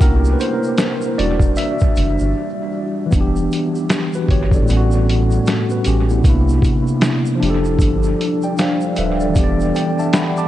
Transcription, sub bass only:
0.01 0.36 C2 loud
1.19 1.53 E1 loud
1.97 2.17 F#1 medium
2.20 2.34 G1 medium
3.13 3.48 E1 loud
4.29 4.64 G1 medium
4.70 5.39 A1 loud
5.86 6.21 A1 medium
6.25 6.59 C2 loud
7.42 7.77 F1 loud
7.79 8.14 G1 medium
8.98 9.38 D1 medium
9.36 9.71 E1 loud

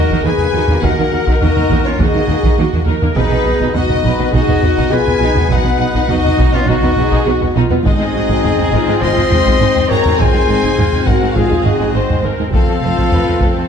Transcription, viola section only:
0.00 0.25 A#4 medium
0.26 0.55 G#4 medium
0.54 0.83 F#4 medium
0.82 2.00 A#4 medium
2.01 2.59 G#4 medium
2.58 2.88 F#4 medium
2.87 3.16 A#4 medium
3.16 3.75 G#4 medium
3.75 4.04 F#4 medium
4.04 4.33 B4 medium
4.32 4.62 G#4 medium
4.63 4.92 F#4 medium
4.93 5.22 F4 medium
5.23 6.68 D#4 medium
6.67 6.97 F#4 medium
6.98 7.27 G#4 loud
7.27 7.56 F#4 medium
7.56 7.84 F4 medium
7.84 8.13 D#4 medium
8.15 8.43 F#4 medium
8.44 8.73 G#4 medium
8.73 9.60 F4 medium
9.60 9.89 D#4 medium
9.91 10.19 F#4 medium
10.21 10.49 F4 medium
10.49 10.77 D#4 medium
10.79 11.07 F4 medium
11.08 11.35 F#4 medium
11.37 11.94 G#4 medium
11.96 12.24 C5 medium
12.24 12.53 A#4 medium
12.53 12.81 A4 medium
12.83 13.12 C5 medium
13.12 13.41 B4 medium
13.43 13.68 A4 medium

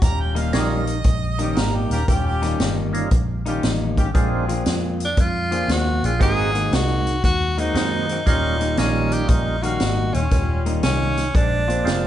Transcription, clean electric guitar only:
0.35 0.51 D#3 medium
0.35 0.52 G3 medium
0.35 0.52 A#3 medium
0.35 0.52 D#4 medium
0.52 0.92 D#3 medium
0.52 0.93 G3 medium
0.52 0.93 A#3 medium
0.52 0.93 D#4 medium
1.39 1.55 D#3 medium
1.39 1.55 G3 medium
1.39 1.55 A#3 medium
1.39 1.56 D#4 medium
1.56 1.96 D#3 medium
1.56 1.96 G3 medium
1.56 1.96 A#3 medium
1.56 1.96 D#4 medium
2.42 2.57 D#3 medium
2.42 2.58 G3 medium
2.42 2.58 A#3 medium
2.42 2.59 D#4 medium
2.59 2.99 D#3 medium
2.59 2.99 G3 medium
2.59 2.99 A#3 medium
2.59 3.00 D#4 medium
3.46 3.62 D#3 medium
3.46 3.62 G3 medium
3.46 3.63 A#3 medium
3.46 3.63 D#4 medium
3.63 4.03 D#3 medium
3.63 4.03 G3 medium
3.63 4.03 A#3 medium
3.63 4.03 D#4 medium
4.48 4.65 F3 medium
4.48 4.65 A#3 medium
4.48 4.66 C4 medium
4.48 4.66 F4 medium
4.66 5.06 F3 medium
4.66 5.06 A#3 medium
4.66 5.06 C4 medium
4.66 5.06 F4 medium
5.51 5.67 F3 medium
5.51 5.67 A#3 medium
5.51 5.68 C4 medium
5.51 5.68 F4 medium
5.68 6.08 F3 medium
5.68 6.08 A#3 medium
5.68 6.08 C4 medium
5.68 6.08 F4 medium
6.55 6.70 D#3 medium
6.55 6.71 G#3 medium
6.55 6.72 A#3 medium
6.55 6.72 D#4 medium
6.72 7.11 D#3 medium
6.72 7.11 G#3 medium
6.72 7.12 A#3 medium
6.72 7.12 D#4 medium
7.58 7.74 D#3 medium
7.58 7.74 G#3 medium
7.58 7.75 A#3 medium
7.58 7.75 D#4 medium
7.75 8.14 D#3 medium
7.75 8.15 G#3 medium
7.75 8.15 A#3 medium
7.75 8.15 D#4 medium
8.60 8.76 D#3 medium
8.60 8.77 G3 medium
8.60 8.77 A#3 medium
8.60 8.77 D#4 medium
8.77 9.17 D#3 medium
8.77 9.17 G3 medium
8.77 9.17 A#3 medium
8.77 9.17 D#4 medium
9.63 9.80 D#3 medium
9.63 9.80 G3 medium
9.63 9.80 A#3 medium
9.63 9.80 D#4 medium
9.81 10.20 D#3 medium
9.81 10.20 G3 medium
9.81 10.20 A#3 medium
9.81 10.20 D#4 medium
10.66 10.82 D#3 medium
10.66 10.82 G3 medium
10.66 10.82 A#3 medium
10.66 10.83 D#4 medium
10.83 11.22 D#3 medium
10.83 11.22 G3 medium
10.83 11.23 A#3 medium
10.83 11.23 D#4 medium
11.68 11.84 F3 medium
11.68 11.84 A#3 medium
11.68 11.85 C4 medium
11.68 11.85 F4 medium
11.85 12.06 F3 medium
11.85 12.06 A#3 medium
11.85 12.06 C4 medium
11.85 12.06 F4 medium

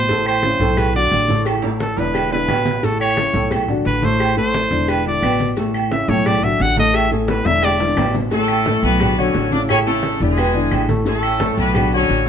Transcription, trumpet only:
0.00 0.24 C5 loud
0.28 0.80 C5 loud
0.79 0.95 B4 medium
0.96 1.43 D5 loud
1.81 2.00 A4 medium
1.98 2.32 B4 loud
2.32 2.86 B4 loud
2.84 3.00 A4 medium
3.01 3.48 C#5 loud
3.87 4.06 B4 loud
4.05 4.38 C5 loud
4.38 4.91 C5 loud
4.90 5.06 B4 medium
5.07 5.54 D5 loud
5.92 6.11 E5 medium
6.09 6.28 C#5 loud
6.27 6.45 D5 medium
6.44 6.63 E5 loud
6.62 6.78 F#5 loud
6.79 6.97 D#5 loud
6.96 7.12 E5 loud
7.13 7.29 G#4 medium
7.29 7.48 B4 loud
7.46 7.66 E5 loud
7.65 8.15 D5 medium

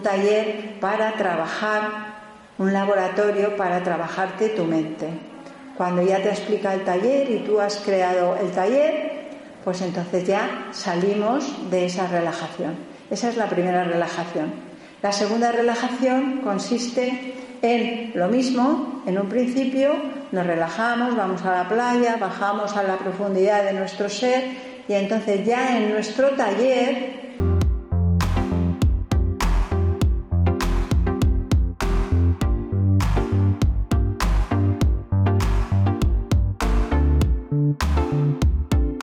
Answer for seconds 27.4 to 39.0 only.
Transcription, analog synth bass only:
27.40 27.70 F2 medium
27.91 28.23 F2 loud
28.21 28.41 F1 loud
28.51 28.71 F2 loud
28.82 29.01 F1 loud
29.12 29.31 F2 loud
29.41 29.61 F1 loud
29.71 29.91 F2 loud
30.01 30.21 F1 loud
30.31 30.51 F2 loud
30.61 30.81 F1 loud
30.91 31.11 F2 loud
31.22 31.41 F1 loud
31.52 31.71 F2 loud
31.82 32.01 F1 medium
32.11 32.31 F2 loud
32.41 32.61 G1 loud
32.72 33.03 G2 medium
33.01 33.21 G1 loud
33.31 33.51 G2 loud
33.62 33.81 G1 loud
33.92 34.11 G2 loud
34.21 34.41 G1 medium
34.51 34.71 G2 loud
34.81 35.01 G1 loud
35.11 35.43 G2 medium
35.41 35.61 G1 loud
35.71 35.91 G2 loud
36.02 36.21 G1 loud
36.31 36.51 G2 loud
36.61 36.81 G1 loud
36.92 37.31 D2 loud
37.51 37.71 D3 medium
37.81 38.01 D2 loud
38.11 38.31 D3 medium
38.42 38.61 D2 loud
38.72 38.91 D3 loud

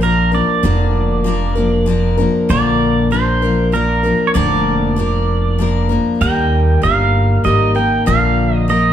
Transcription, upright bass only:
0.00 0.39 A#1 medium
0.64 2.25 F1 medium
2.50 4.11 A#1 medium
4.35 5.97 F1 medium
6.21 6.75 D#2 medium
6.83 7.36 G1 medium
7.45 7.98 G#1 medium
8.07 8.93 A#1 medium

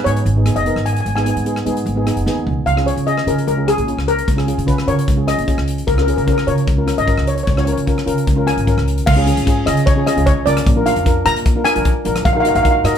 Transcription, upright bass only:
0.06 0.21 G#2 medium
0.25 0.48 G#1 medium
0.56 0.71 F1 medium
0.76 0.98 G#1 medium
1.05 1.28 G#1 medium
1.36 1.59 G#2 medium
1.66 1.81 G#2 medium
1.86 2.09 G#1 medium
2.16 2.24 F1 medium
2.26 2.44 D#2 medium
2.46 2.64 C#2 medium
2.66 2.89 C#2 medium
2.96 3.19 C#3 medium
3.27 3.42 C#3 medium
3.47 3.70 C#2 medium
3.78 3.92 A#1 medium
3.97 4.19 C#2 medium
4.28 4.50 C#2 medium
4.58 4.80 C#3 medium
4.88 5.02 C#3 medium
5.08 5.30 C#2 medium
5.38 5.53 A#1 medium
5.58 5.80 C#2 medium
5.88 6.10 C#2 medium
6.17 6.40 C#3 medium
6.47 6.62 C#3 medium
6.67 6.90 C#2 medium
6.97 7.12 G#1 medium
7.17 7.40 C#2 medium
7.47 7.70 C#2 medium
7.77 7.99 C#3 medium
8.07 8.22 C#3 medium
8.27 8.50 C#2 medium
8.57 8.72 G#1 medium
8.77 8.99 C#2 medium
9.07 9.29 C#2 loud
9.37 9.59 G#1 medium
9.67 10.04 C#3 medium
10.16 10.31 C#2 medium
10.46 10.61 C#2 medium
10.66 10.89 A#1 loud
10.96 11.18 F2 medium
11.26 11.63 A#2 medium
11.76 11.91 A#1 medium
12.05 12.20 A#1 medium
12.25 12.48 A#1 loud
12.55 12.77 A#1 medium
12.84 12.97 A#2 medium

